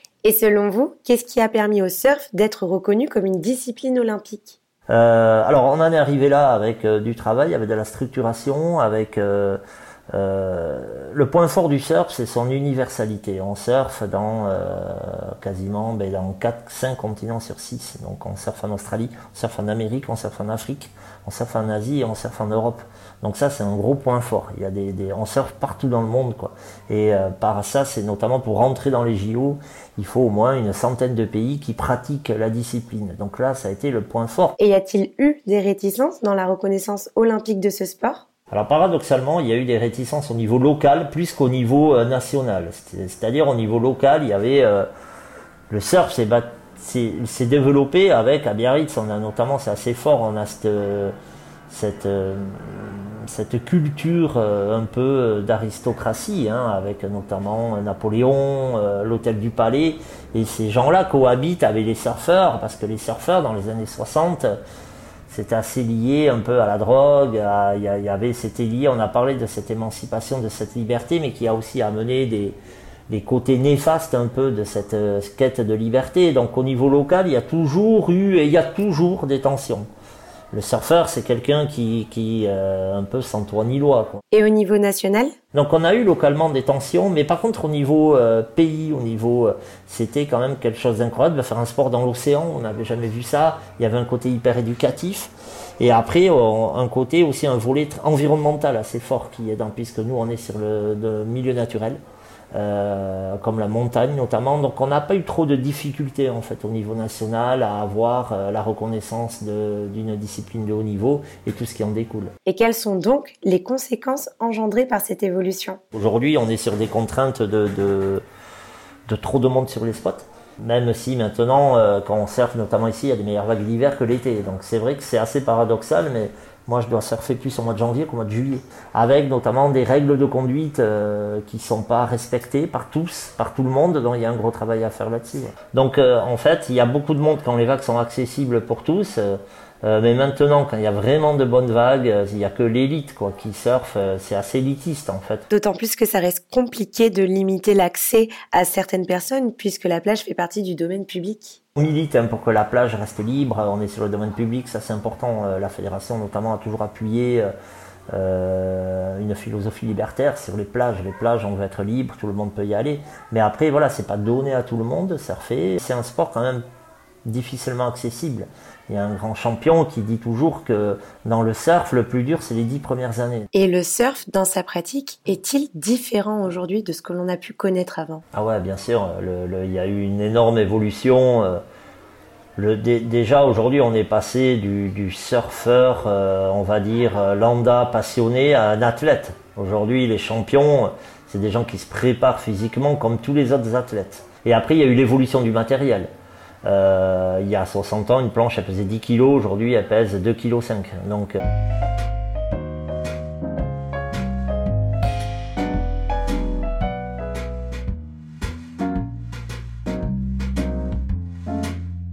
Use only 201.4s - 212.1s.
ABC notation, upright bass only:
X:1
M:4/4
L:1/8
Q:"Swing" 1/4=112
K:Ebdor
V:1 name="Upright bass" clef=bass
A,,,4 E,,4 | D,,2 C,,2 A,,,4 | =E,,,4 =B,,,4 | E,,2 =E,,2 B,,,4 |
C,,4 F,,4 |]